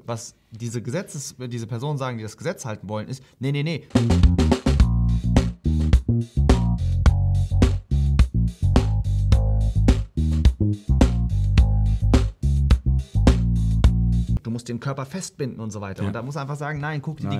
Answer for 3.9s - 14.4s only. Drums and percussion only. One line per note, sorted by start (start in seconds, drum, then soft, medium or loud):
3.95 snare loud
4.10 snare medium
4.23 kick loud
4.39 snare medium
4.52 snare loud
4.66 snare loud
4.80 kick loud
4.80 closed hi-hat medium
5.09 open hi-hat medium
5.24 closed hi-hat soft
5.36 kick loud
5.36 snare medium
5.36 closed hi-hat medium
5.64 open hi-hat medium
5.79 snare soft
5.79 closed hi-hat soft
5.93 kick loud
5.93 closed hi-hat medium
6.21 open hi-hat medium
6.37 closed hi-hat soft
6.49 kick loud
6.49 snare loud
6.49 closed hi-hat medium
6.78 open hi-hat medium
6.92 closed hi-hat medium
7.06 kick loud
7.06 closed hi-hat medium
7.35 open hi-hat medium
7.50 closed hi-hat soft
7.62 kick loud
7.62 snare loud
7.62 closed hi-hat medium
7.91 open hi-hat medium
8.06 closed hi-hat soft
8.19 kick loud
8.19 closed hi-hat medium
8.48 open hi-hat medium
8.63 closed hi-hat soft
8.76 kick loud
8.76 snare loud
8.76 closed hi-hat medium
9.04 open hi-hat medium
9.19 closed hi-hat medium
9.32 kick loud
9.32 closed hi-hat medium
9.61 open hi-hat medium
9.75 closed hi-hat soft
9.88 kick loud
9.88 snare loud
9.88 closed hi-hat medium
10.17 open hi-hat medium
10.31 snare soft
10.31 closed hi-hat soft
10.45 kick loud
10.45 closed hi-hat medium
10.73 open hi-hat medium
10.88 closed hi-hat soft
11.01 kick loud
11.01 snare loud
11.01 closed hi-hat medium
11.30 open hi-hat medium
11.44 closed hi-hat medium
11.57 kick loud
11.57 closed hi-hat medium
11.86 open hi-hat medium
12.00 closed hi-hat soft
12.14 kick loud
12.14 snare loud
12.14 closed hi-hat medium
12.43 open hi-hat medium
12.56 closed hi-hat soft
12.70 kick loud
12.70 closed hi-hat medium
12.99 open hi-hat medium
13.14 closed hi-hat soft
13.27 kick loud
13.27 snare loud
13.27 closed hi-hat medium
13.56 open hi-hat medium
13.71 closed hi-hat medium
13.84 kick loud
13.84 closed hi-hat medium
14.12 open hi-hat medium
14.27 closed hi-hat soft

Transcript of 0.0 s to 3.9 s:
Was diese Gesetzes, diese Personen sagen, die das Gesetz halten wollen, ist, nee, nee, nee,